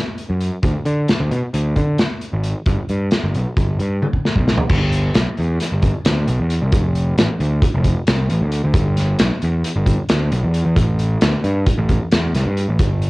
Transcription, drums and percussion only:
0.18 closed hi-hat
0.41 closed hi-hat
0.63 kick, closed hi-hat
0.85 closed hi-hat
1.08 snare, closed hi-hat
1.31 closed hi-hat
1.54 closed hi-hat
1.76 kick, closed hi-hat
1.98 snare, closed hi-hat
2.21 closed hi-hat
2.43 closed hi-hat
2.66 kick, closed hi-hat
2.89 closed hi-hat
3.11 snare, closed hi-hat
3.35 closed hi-hat
3.57 kick, closed hi-hat
3.79 closed hi-hat
4.02 high tom
4.13 kick
4.25 snare
4.36 kick
4.48 snare
4.58 floor tom
4.69 kick, crash
4.92 closed hi-hat
5.14 snare, closed hi-hat
5.37 closed hi-hat
5.60 snare, closed hi-hat
5.82 kick, closed hi-hat
6.05 snare, closed hi-hat
6.28 closed hi-hat
6.50 closed hi-hat
6.72 kick, closed hi-hat
6.95 closed hi-hat
7.18 snare, closed hi-hat
7.40 closed hi-hat
7.62 kick, closed hi-hat
7.84 kick, closed hi-hat
8.07 snare, closed hi-hat
8.30 closed hi-hat
8.52 closed hi-hat
8.74 kick, closed hi-hat
8.97 snare, closed hi-hat
9.19 snare, closed hi-hat
9.42 closed hi-hat
9.64 closed hi-hat
9.86 kick, closed hi-hat
10.09 snare, closed hi-hat
10.32 closed hi-hat
10.54 closed hi-hat
10.77 kick, closed hi-hat
10.99 closed hi-hat
11.21 snare, closed hi-hat
11.44 closed hi-hat
11.66 kick, closed hi-hat
11.89 kick, closed hi-hat
12.11 snare, closed hi-hat
12.34 snare, closed hi-hat
12.57 closed hi-hat
12.79 kick, closed hi-hat
13.02 closed hi-hat

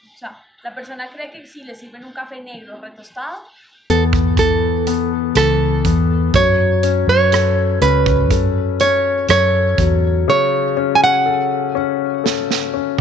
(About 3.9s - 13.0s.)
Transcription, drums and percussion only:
4.13 kick, cross-stick
4.37 kick, closed hi-hat
4.87 closed hi-hat
5.35 cross-stick, closed hi-hat
5.85 kick, closed hi-hat
6.34 kick, closed hi-hat
6.83 closed hi-hat
7.32 cross-stick, closed hi-hat
7.82 closed hi-hat
8.06 kick, cross-stick
8.31 kick, closed hi-hat
8.80 closed hi-hat
9.29 cross-stick, closed hi-hat
9.78 kick, closed hi-hat
12.26 snare
12.51 snare

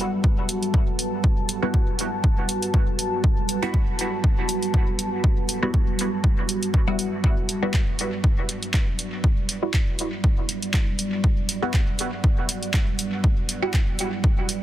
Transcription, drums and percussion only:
0.24 kick
0.49 closed hi-hat
0.63 closed hi-hat
0.74 kick
0.99 closed hi-hat
1.24 kick
1.49 closed hi-hat
1.74 kick
1.99 closed hi-hat
2.24 kick
2.49 closed hi-hat
2.62 closed hi-hat
2.74 kick
2.99 closed hi-hat
3.24 kick
3.49 closed hi-hat
3.74 kick
3.99 closed hi-hat
4.24 kick
4.49 closed hi-hat
4.62 closed hi-hat
4.74 kick
4.99 closed hi-hat
5.24 kick
5.49 closed hi-hat
5.74 kick
5.99 closed hi-hat
6.24 kick
6.49 closed hi-hat
6.63 closed hi-hat
6.74 kick
6.99 closed hi-hat
7.24 kick
7.49 closed hi-hat
7.74 kick, clap
7.99 closed hi-hat
8.24 kick
8.49 closed hi-hat
8.63 closed hi-hat
8.74 kick, clap
8.99 closed hi-hat
9.24 kick
9.49 closed hi-hat
9.74 kick, clap
9.99 closed hi-hat
10.24 kick
10.49 closed hi-hat
10.62 closed hi-hat
10.74 kick, clap
10.99 closed hi-hat
11.24 kick
11.49 closed hi-hat
11.74 kick, clap
11.99 closed hi-hat
12.24 kick
12.49 closed hi-hat
12.63 closed hi-hat
12.74 kick, clap
12.99 closed hi-hat
13.24 kick
13.49 closed hi-hat
13.74 kick, clap
13.99 closed hi-hat
14.24 kick
14.49 closed hi-hat

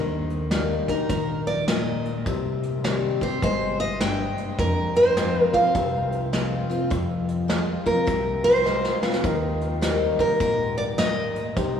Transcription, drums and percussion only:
0.30 closed hi-hat
0.51 snare, closed hi-hat
0.88 kick, closed hi-hat
1.09 kick, closed hi-hat
1.47 closed hi-hat
1.68 snare, closed hi-hat
2.05 closed hi-hat
2.26 kick, closed hi-hat
2.63 closed hi-hat
2.84 snare, closed hi-hat
3.21 kick, closed hi-hat
3.42 kick, closed hi-hat
3.79 closed hi-hat
4.00 snare, closed hi-hat
4.38 closed hi-hat
4.58 kick, closed hi-hat
4.95 closed hi-hat
5.17 snare, closed hi-hat
5.53 kick, closed hi-hat
5.75 kick, closed hi-hat
6.12 closed hi-hat
6.33 snare, closed hi-hat
6.70 closed hi-hat
6.91 kick, closed hi-hat
7.28 closed hi-hat
7.50 snare, closed hi-hat
7.86 kick, closed hi-hat
8.07 kick, closed hi-hat
8.45 closed hi-hat
8.66 snare
8.84 snare
9.03 snare
9.14 snare
9.24 kick, closed hi-hat
9.61 closed hi-hat
9.82 snare, closed hi-hat
10.19 kick, closed hi-hat
10.40 kick, closed hi-hat
10.77 closed hi-hat
10.98 snare, closed hi-hat
11.36 closed hi-hat
11.57 kick, closed hi-hat

